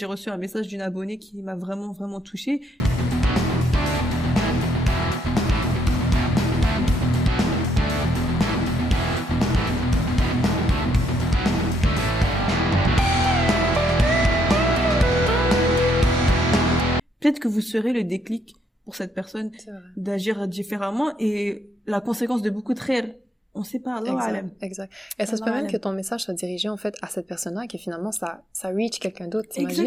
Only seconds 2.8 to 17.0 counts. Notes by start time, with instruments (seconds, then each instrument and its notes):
Already playing: picked electric bass E1, distorted electric guitar E2 B2
2.85 kick, open hi-hat
2.98 picked electric bass E1, distorted electric guitar E2 B2
3.11 picked electric bass E1, distorted electric guitar E2 B2, open hi-hat
3.23 picked electric bass B1, distorted electric guitar B2 F#3, kick
3.36 picked electric bass E1, distorted electric guitar E2 B2, snare, open hi-hat
3.49 picked electric bass E1, distorted electric guitar E2 B2
3.61 open hi-hat
3.73 picked electric bass D2, distorted electric guitar D3 A3 D4, kick
3.86 open hi-hat
3.98 picked electric bass E1, distorted electric guitar E2 B2
4.11 picked electric bass E1, distorted electric guitar E2 B2, open hi-hat
4.24 picked electric bass E1, distorted electric guitar E2 B2
4.36 picked electric bass A1, distorted electric guitar A2 E3, snare, open hi-hat
4.48 picked electric bass E1, distorted electric guitar E2 B2
4.61 picked electric bass E1, distorted electric guitar E2 B2, open hi-hat
4.73 picked electric bass E1, distorted electric guitar E2 B2
4.86 picked electric bass E1, distorted electric guitar E2 B2 E3, kick, open hi-hat
5.12 muted picked electric bass stroke, muted distorted electric guitar stroke, open hi-hat
5.25 picked electric bass E1, distorted electric guitar E2 B2
5.37 picked electric bass E1, distorted electric guitar E2 B2, snare, open hi-hat
5.49 picked electric bass A1, distorted electric guitar A2 E3, kick
5.62 picked electric bass E1, distorted electric guitar E2 B2, open hi-hat
5.75 picked electric bass E1, distorted electric guitar E2 B2
5.87 picked electric bass E1, distorted electric guitar E2 B2, kick, open hi-hat
6.00 picked electric bass E1, distorted electric guitar E2 B2
6.12 picked electric bass E1, distorted electric guitar E2 B2, kick, open hi-hat
6.26 picked electric bass E1, distorted electric guitar E2 B2
6.37 picked electric bass E1, distorted electric guitar E2 B2, snare, open hi-hat
6.50 picked electric bass E1, distorted electric guitar E2 B2
6.62 picked electric bass D2, distorted electric guitar D3 A3, kick, open hi-hat
6.76 picked electric bass E1, distorted electric guitar E2 B2
6.88 kick, open hi-hat
7.01 picked electric bass E1, distorted electric guitar E2 B2
7.14 picked electric bass E1, distorted electric guitar E2 B2, open hi-hat
7.26 picked electric bass B1, distorted electric guitar B2 F#3, kick
7.39 picked electric bass E1, distorted electric guitar E2 B2, snare, open hi-hat
7.52 picked electric bass E1, distorted electric guitar E2 B2
7.65 open hi-hat
7.77 picked electric bass D2, distorted electric guitar D3 A3 D4, kick
7.90 open hi-hat
8.03 picked electric bass E1, distorted electric guitar E2 B2
8.15 picked electric bass E1, distorted electric guitar E2 B2, open hi-hat
8.28 picked electric bass E1, distorted electric guitar E2 B2
8.40 picked electric bass A1, distorted electric guitar A2 E3, snare, open hi-hat
8.53 picked electric bass E1, distorted electric guitar E2 B2
8.65 picked electric bass E1, distorted electric guitar E2 B2, open hi-hat
8.78 picked electric bass E1, distorted electric guitar E2 B2
8.91 picked electric bass E1, distorted electric guitar E2 B2 E3, kick, open hi-hat
9.16 muted picked electric bass stroke, muted distorted electric guitar stroke, open hi-hat
9.29 picked electric bass E1, distorted electric guitar E2 B2
9.41 picked electric bass E1, distorted electric guitar E2 B2, snare, open hi-hat
9.55 picked electric bass A1, distorted electric guitar A2 E3, kick
9.67 picked electric bass E1, distorted electric guitar E2 B2, open hi-hat
9.81 picked electric bass E1, distorted electric guitar E2 B2
9.93 picked electric bass E1, distorted electric guitar E2 B2, kick, open hi-hat
10.05 picked electric bass E1, distorted electric guitar E2 B2
10.18 picked electric bass E1, distorted electric guitar E2 B2, kick, open hi-hat
10.31 picked electric bass E1, distorted electric guitar E2 B2
10.43 picked electric bass E1, distorted electric guitar E2 B2, snare, open hi-hat
10.57 picked electric bass E1, distorted electric guitar E2 B2
10.69 picked electric bass D2, distorted electric guitar D3 A3, kick, open hi-hat
10.82 picked electric bass E1, distorted electric guitar E2 B2
10.95 kick, open hi-hat
11.07 picked electric bass E1, distorted electric guitar E2 B2
11.19 picked electric bass E1, distorted electric guitar E2 B2, open hi-hat
11.32 picked electric bass B1, distorted electric guitar B2 F#3, kick
11.45 picked electric bass E1, distorted electric guitar E2 B2, snare, open hi-hat
11.58 picked electric bass E1, distorted electric guitar E2 B2
11.72 open hi-hat
11.83 picked electric bass D2, distorted electric guitar D3 A3, kick
11.96 picked electric bass A1, distorted electric guitar A2 E3 A3, open hi-hat
12.22 picked electric bass G1, distorted electric guitar G2 D3 G3, kick, open hi-hat
12.48 picked electric bass E1, distorted electric guitar E2 B2 E3, snare
12.72 picked electric bass G1, distorted electric guitar G2 D3, mid tom
12.85 picked electric bass B1, distorted electric guitar B2 F#3, floor tom
12.98 picked electric bass E1, distorted electric guitar E2 B2 E3, lead electric guitar G5, kick, crash
13.24 picked electric bass E1, distorted electric guitar E2 B2 E3, lead electric guitar E5, crash
13.49 picked electric bass E1, distorted electric guitar E2 B2 E3, snare, crash
13.75 picked electric bass E1, distorted electric guitar E2 B2 E3, lead electric guitar D5, crash
13.88 snare
14.00 picked electric bass B1, distorted electric guitar E2 B2 E3, lead electric guitar E5, kick, crash
14.25 picked electric bass E1, distorted electric guitar E2 B2 E3, kick, crash
14.51 picked electric bass B1, distorted electric guitar E2 B2 E3, lead electric guitar E5, snare, crash
14.76 picked electric bass B1, distorted electric guitar E2 B2 E3, crash
14.89 lead electric guitar D5, snare
15.01 picked electric bass E1, distorted electric guitar E2 B2 E3, lead electric guitar B4, kick, crash
15.26 picked electric bass B1, distorted electric guitar E2 B2 E3, lead electric guitar B4, crash
15.51 picked electric bass E1, distorted electric guitar E2 B2 E3, snare, crash
15.77 picked electric bass E1, distorted electric guitar E2 B2 E3, crash
16.02 picked electric bass E1, distorted electric guitar E2 B2 E3, kick, crash
16.28 picked electric bass E1, distorted electric guitar E2 B2 E3, kick, crash
16.53 picked electric bass E1, distorted electric guitar E2 B2 E3, snare, crash
16.80 picked electric bass E1, distorted electric guitar E2 B2 E3, crash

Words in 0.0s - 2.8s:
reçu un message d'une abonnée qui m'a vraiment vraiment touché.